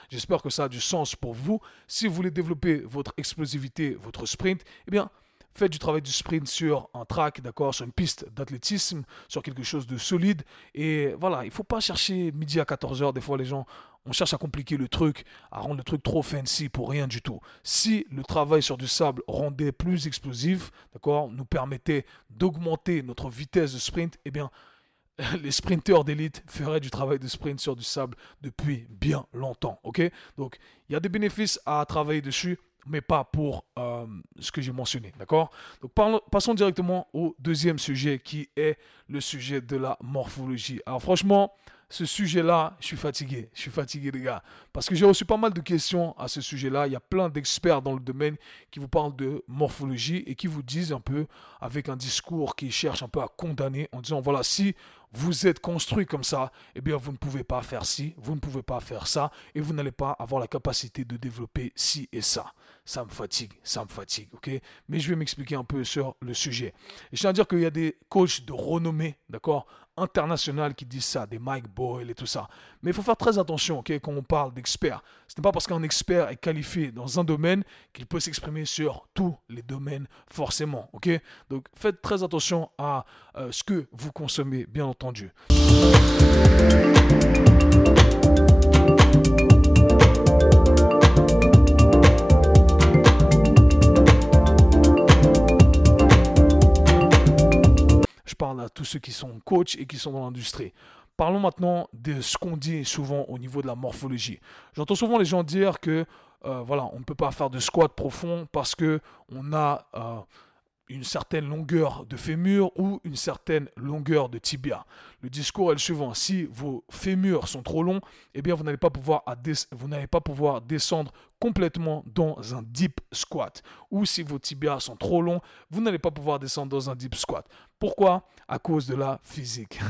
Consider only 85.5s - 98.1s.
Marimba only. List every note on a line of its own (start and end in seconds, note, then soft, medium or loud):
85.57 85.67 D4 medium
85.69 85.81 D4 medium
85.82 85.89 D4 medium
85.94 86.07 C5 medium
86.19 86.32 D5 medium
86.33 86.39 G4 medium
86.70 86.83 F4 medium
86.84 86.90 D4 medium
87.21 87.33 D5 medium
87.35 87.46 C4 medium
87.46 87.59 D4 medium
87.60 87.71 D4 medium
87.72 87.84 D4 medium
87.85 87.92 D4 medium
87.97 88.10 C5 medium
88.23 88.35 D5 medium
88.37 88.43 G4 medium
88.74 88.87 F4 medium
88.88 88.94 D4 medium
89.25 89.37 D5 medium
89.38 89.49 C4 medium
89.50 89.62 D4 medium
89.64 89.74 D4 medium
89.76 89.88 D4 medium
89.90 89.96 D4 medium
90.01 90.14 C5 medium
90.26 90.39 D5 medium
90.40 90.47 G4 medium
90.77 90.90 F4 medium
90.91 90.97 D4 medium
91.28 91.41 D5 medium
91.42 91.53 C4 medium
91.54 91.66 D4 medium
91.67 91.77 D4 medium
91.79 91.91 D4 medium
91.93 91.99 D4 medium
92.04 92.17 C5 medium
92.30 92.42 D5 medium
92.43 92.50 G4 medium
92.80 92.88 F4 medium
92.94 93.05 C5 medium
93.06 93.18 D4 medium
93.31 93.39 A3 medium
93.45 93.56 D4 medium
93.57 93.69 D4 medium
93.71 93.81 D4 medium
93.82 93.94 D4 medium
93.96 94.02 D4 medium
94.07 94.21 C5 medium
94.33 94.45 D5 medium
94.46 94.53 G4 medium
94.84 94.97 F4 medium
94.97 95.04 D4 medium
95.35 95.47 D5 medium
95.48 95.60 C4 medium
95.60 95.72 D4 medium
95.73 95.84 D4 medium
95.85 95.98 D4 medium
95.99 96.06 D4 medium
96.11 96.24 C5 medium
96.36 96.49 D5 medium
96.50 96.56 G4 medium
96.87 97.00 F4 medium
97.01 97.07 D4 medium
97.38 97.51 D5 medium
97.52 97.63 C4 medium
97.64 97.76 D4 medium
97.77 97.88 D4 medium
97.89 98.01 D4 medium